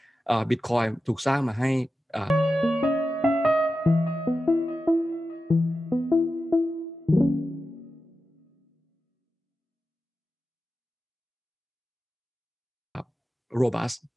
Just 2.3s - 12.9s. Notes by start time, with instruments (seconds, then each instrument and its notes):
Already playing: synth pluck D#3 C#4, grand piano C#5
2.63 synth pluck A#3
2.83 synth pluck C#4, grand piano D#5
3.24 synth pluck C#4, grand piano E5
3.45 grand piano D#5
3.86 synth pluck E3
4.27 synth pluck B3
4.48 synth pluck E4
4.87 synth pluck E4
5.50 synth pluck E3
5.92 synth pluck B3
6.12 synth pluck E4
6.52 synth pluck E4
7.08 synth pluck D#3 F#3
7.16 synth pluck A#3 C#4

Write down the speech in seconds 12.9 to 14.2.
robust